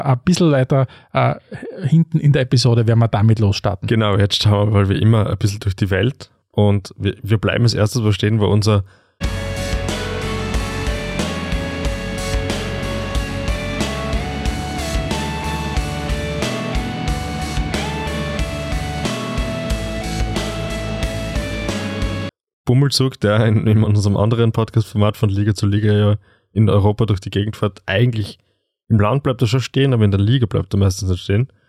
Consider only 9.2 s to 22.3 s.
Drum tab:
HH |o-o-o-o-o-o-o-o-|o-o-o-o-o-o-o-o-|o-o-o-o-o-o-o-o-|o-o-o-o-o-o-o-o-|
SD |----o-------o---|----o-------o---|----o-------o---|----o-------o---|
BD |o--o----o-o---o-|o--o----o-o---o-|o--o----o-o---o-|o--o----o-o---o-|

HH |o-o-o-o-o-o-o-o-|
SD |----o-------o---|
BD |o--o----o-o---o-|